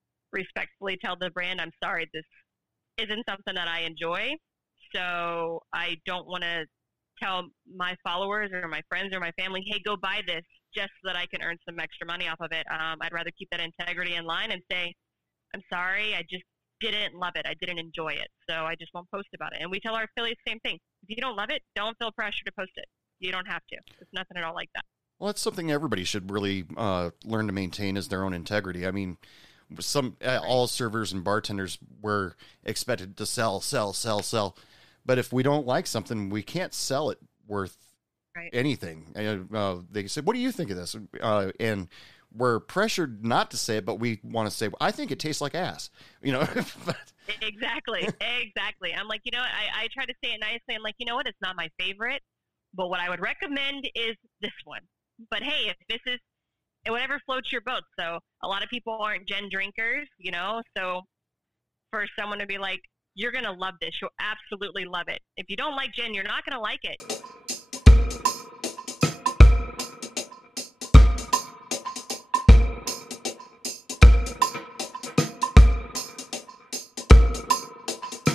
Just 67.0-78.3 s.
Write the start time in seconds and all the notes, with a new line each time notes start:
67.10 closed hi-hat
67.49 closed hi-hat, tambourine
67.73 closed hi-hat
67.86 kick, cross-stick, closed hi-hat
68.10 closed hi-hat
68.25 closed hi-hat, tambourine, high woodblock
68.64 closed hi-hat
68.88 closed hi-hat
69.01 cross-stick, closed hi-hat, tambourine
69.26 closed hi-hat, high woodblock
69.40 kick, cross-stick, closed hi-hat
69.79 closed hi-hat, tambourine
70.02 closed hi-hat
70.17 closed hi-hat
70.57 closed hi-hat, tambourine
70.81 closed hi-hat
70.94 kick, cross-stick, closed hi-hat
71.18 closed hi-hat
71.33 closed hi-hat, tambourine, high woodblock
71.71 closed hi-hat
71.96 closed hi-hat
72.10 closed hi-hat, tambourine
72.34 closed hi-hat, high woodblock
72.49 kick, cross-stick, closed hi-hat
72.87 closed hi-hat, tambourine
73.11 closed hi-hat
73.25 closed hi-hat
73.65 closed hi-hat, tambourine
73.89 closed hi-hat
74.02 kick, cross-stick, closed hi-hat
74.26 closed hi-hat
74.42 closed hi-hat, tambourine, high woodblock
74.79 closed hi-hat
75.03 closed hi-hat
75.18 cross-stick, closed hi-hat, tambourine
75.42 closed hi-hat, high woodblock
75.57 kick, cross-stick, closed hi-hat
75.95 closed hi-hat, tambourine
76.18 closed hi-hat
76.33 closed hi-hat
76.73 closed hi-hat, tambourine
76.97 closed hi-hat
77.10 kick, cross-stick, closed hi-hat
77.34 closed hi-hat
77.50 closed hi-hat, tambourine, high woodblock
77.88 closed hi-hat
78.12 closed hi-hat
78.26 cross-stick, closed hi-hat, tambourine